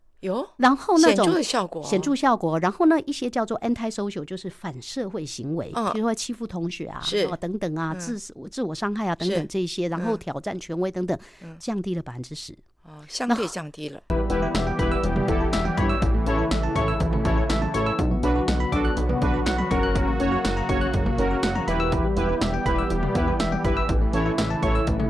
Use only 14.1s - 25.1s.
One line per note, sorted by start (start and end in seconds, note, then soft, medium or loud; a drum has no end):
14.10 17.95 E3 medium
14.10 16.00 G3 medium
14.10 16.00 B3 medium
14.10 14.20 E4 medium
14.10 14.20 G4 medium
14.10 16.00 G4 loud
14.10 14.20 B4 loud
14.18 14.29 G3 medium
14.30 14.47 E1 loud
14.30 14.41 B3 medium
14.30 14.48 E4 medium
14.30 14.48 G4 medium
14.30 14.48 B4 loud
14.30 closed hi-hat medium
14.42 14.54 E4 loud
14.55 14.72 E1 loud
14.55 14.66 E5 medium
14.55 snare loud
14.55 closed hi-hat medium
14.67 14.78 G5 medium
14.79 14.96 E1 loud
14.79 14.97 E4 medium
14.79 14.97 G4 medium
14.79 14.97 B4 loud
14.79 14.91 B5 loud
14.79 kick medium
14.79 closed hi-hat medium
14.92 15.03 E6 medium
15.04 15.21 E1 loud
15.04 15.15 E3 medium
15.04 closed hi-hat medium
15.16 15.27 G3 medium
15.16 mid tom loud
15.28 15.46 E1 loud
15.28 15.40 B3 medium
15.28 15.47 E4 medium
15.28 15.46 G4 medium
15.28 15.46 A4 loud
15.28 kick loud
15.28 closed hi-hat medium
15.40 15.52 E4 medium
15.53 15.70 E1 loud
15.53 15.64 E5 loud
15.53 snare loud
15.53 closed hi-hat medium
15.65 15.77 G5 medium
15.65 mid tom medium
15.77 15.95 G1 loud
15.77 15.96 E4 medium
15.77 15.96 G4 medium
15.77 15.96 C#5 loud
15.77 15.89 B5 medium
15.77 kick loud
15.77 closed hi-hat medium
15.89 16.01 E6 loud
16.02 16.19 A1 loud
16.02 17.97 C#3 medium
16.02 16.13 E3 medium
16.02 17.97 A3 medium
16.02 17.97 E4 medium
16.02 kick loud
16.02 closed hi-hat medium
16.14 16.26 A3 medium
16.26 16.44 A1 loud
16.26 16.38 C#4 medium
16.26 16.45 E4 medium
16.26 16.45 A4 medium
16.26 16.45 C#5 loud
16.26 closed hi-hat medium
16.39 16.50 E4 loud
16.51 16.68 A1 loud
16.51 16.63 E5 medium
16.51 snare loud
16.51 closed hi-hat medium
16.63 16.75 A5 medium
16.76 16.93 A1 loud
16.76 16.94 E4 medium
16.76 16.94 A4 medium
16.76 16.94 C#5 loud
16.76 16.87 C#6 loud
16.76 kick medium
16.76 closed hi-hat medium
16.88 17.00 E6 medium
17.00 17.18 A1 loud
17.00 17.12 E3 medium
17.00 kick loud
17.00 closed hi-hat medium
17.13 17.24 A3 medium
17.13 mid tom medium
17.25 17.42 A1 loud
17.25 17.37 C#4 medium
17.25 17.43 E4 medium
17.25 17.43 A4 medium
17.25 17.43 C#5 loud
17.25 kick loud
17.25 closed hi-hat medium
17.25 cowbell medium
17.37 17.49 E4 medium
17.50 17.67 A1 loud
17.50 17.61 E5 loud
17.50 snare loud
17.50 closed hi-hat medium
17.62 17.73 A5 medium
17.62 mid tom medium
17.74 17.91 A1 medium
17.74 17.92 E4 medium
17.74 17.92 A4 medium
17.74 17.92 C#5 loud
17.74 17.86 C#6 medium
17.74 closed hi-hat medium
17.86 17.98 E6 loud
17.99 18.16 B1 loud
17.99 19.69 D3 medium
17.99 18.10 F#3 medium
17.99 21.64 F#3 medium
17.99 19.69 B3 medium
17.99 21.64 F#4 loud
17.99 kick loud
17.99 closed hi-hat medium
18.11 18.23 B3 medium
18.23 18.41 B1 loud
18.23 18.42 D4 medium
18.23 18.35 D4 medium
18.23 18.42 F#4 medium
18.23 18.42 B4 loud
18.23 closed hi-hat medium
18.36 18.47 F#4 loud
18.48 18.65 B1 loud
18.48 18.59 F#5 medium
18.48 snare loud
18.48 closed hi-hat medium
18.60 18.72 B5 medium
18.72 18.90 B1 loud
18.72 18.91 D4 medium
18.72 18.91 F#4 medium
18.72 18.91 A4 loud
18.72 18.84 D6 loud
18.72 kick medium
18.72 closed hi-hat medium
18.85 18.96 F#6 medium
18.97 19.14 B1 loud
18.97 19.09 F#3 medium
18.97 closed hi-hat medium
19.09 19.21 B3 medium
19.09 mid tom medium
19.22 19.39 B1 loud
19.22 19.33 D4 medium
19.22 19.40 D4 medium
19.22 19.40 F#4 medium
19.22 19.40 B4 loud
19.22 kick loud
19.22 closed hi-hat medium
19.34 19.45 F#4 medium
19.46 19.64 B1 loud
19.46 19.58 F#5 loud
19.46 snare loud
19.46 closed hi-hat medium
19.58 19.70 B5 medium
19.58 mid tom medium
19.71 20.05 F#1 loud
19.71 21.66 C#3 medium
19.71 21.66 A#3 medium
19.71 20.10 C#4 medium
19.71 20.10 F#4 medium
19.71 20.10 A#4 loud
19.71 19.82 C#6 medium
19.71 kick loud
19.71 closed hi-hat medium
19.83 19.95 F#6 loud
19.95 20.07 F#3 medium
19.95 kick loud
19.95 closed hi-hat medium
20.08 20.19 A#3 medium
20.20 20.37 F#1 medium
20.20 20.31 C#4 medium
20.20 20.38 C#4 medium
20.20 20.38 F#4 medium
20.20 20.38 C#5 loud
20.20 closed hi-hat medium
20.32 20.44 F#4 loud
20.45 20.62 F#1 loud
20.45 20.56 F#5 medium
20.45 snare loud
20.45 closed hi-hat medium
20.57 20.68 A#5 medium
20.69 20.86 F#1 loud
20.69 20.88 C#4 medium
20.69 20.88 F#4 medium
20.69 20.88 C#5 loud
20.69 20.81 C#6 loud
20.69 kick medium
20.69 closed hi-hat medium
20.81 20.93 F#6 medium
20.94 21.11 F#1 loud
20.94 21.05 F#3 medium
20.94 kick loud
20.94 closed hi-hat medium
21.06 21.18 A#3 medium
21.06 mid tom loud
21.18 21.36 F#1 loud
21.18 21.30 C#4 medium
21.18 21.37 C#4 medium
21.18 21.37 F#4 medium
21.18 21.37 A#4 loud
21.18 closed hi-hat medium
21.31 21.42 F#4 medium
21.43 21.60 F#1 loud
21.43 21.54 F#5 loud
21.43 snare loud
21.43 closed hi-hat medium
21.55 21.67 A#5 medium
21.55 mid tom medium
21.68 22.02 E1 loud
21.68 25.10 E3 medium
21.68 23.87 G3 medium
21.68 23.87 B3 medium
21.68 22.07 E4 medium
21.68 22.07 G4 medium
21.68 23.87 G4 loud
21.68 22.07 B4 loud
21.68 21.79 B5 medium
21.68 closed hi-hat medium
21.80 21.91 E6 loud
21.92 22.04 E3 medium
21.92 kick loud
21.92 closed hi-hat medium
22.04 22.16 G3 medium
22.17 22.34 E1 loud
22.17 22.28 B3 medium
22.17 22.35 E4 medium
22.17 22.35 G4 medium
22.17 22.35 B4 loud
22.17 closed hi-hat medium
22.29 22.41 E4 loud
22.41 22.59 E1 loud
22.41 22.53 E5 medium
22.41 snare loud
22.41 closed hi-hat medium
22.54 22.65 G5 medium
22.66 22.83 E1 loud
22.66 22.84 E4 medium
22.66 22.84 G4 medium
22.66 22.84 B4 loud
22.66 22.77 B5 loud
22.66 kick medium
22.66 closed hi-hat medium
22.78 22.90 E6 medium
22.90 23.08 E1 loud
22.90 23.02 E3 medium
22.90 closed hi-hat medium
23.03 23.14 G3 medium
23.03 mid tom loud
23.15 23.33 E1 loud
23.15 23.27 B3 medium
23.15 23.33 E4 medium
23.15 23.33 G4 medium
23.15 23.33 B4 loud
23.15 kick loud
23.15 closed hi-hat medium
23.28 23.39 E4 medium
23.40 23.57 E1 loud
23.40 23.51 E5 loud
23.40 snare loud
23.40 closed hi-hat medium
23.52 23.64 G5 medium
23.52 mid tom medium
23.64 23.82 G1 loud
23.64 23.83 E4 medium
23.64 23.83 G4 medium
23.64 23.83 B4 loud
23.64 23.76 B5 medium
23.64 kick loud
23.64 closed hi-hat medium
23.77 23.88 E6 loud
23.89 24.06 A1 loud
23.89 25.10 C#3 medium
23.89 24.00 E3 medium
23.89 25.10 A3 medium
23.89 25.10 E4 loud
23.89 kick loud
23.89 closed hi-hat medium
24.01 24.13 A3 medium
24.13 24.31 A1 loud
24.13 24.25 C#4 medium
24.13 24.32 E4 medium
24.13 24.32 A4 medium
24.13 24.32 C#5 loud
24.13 closed hi-hat medium
24.26 24.37 E4 loud
24.38 24.55 A1 loud
24.38 24.50 E5 medium
24.38 snare loud
24.38 closed hi-hat medium
24.50 24.62 A5 medium
24.62 24.80 A1 loud
24.62 24.81 E4 medium
24.62 24.81 A4 medium
24.62 24.81 C#5 loud
24.62 24.74 C#6 loud
24.62 kick medium
24.62 closed hi-hat medium
24.75 24.87 E6 medium
24.87 25.05 A1 loud
24.87 24.99 E3 medium
24.87 kick loud
24.87 closed hi-hat medium
25.00 25.10 A3 medium
25.00 mid tom medium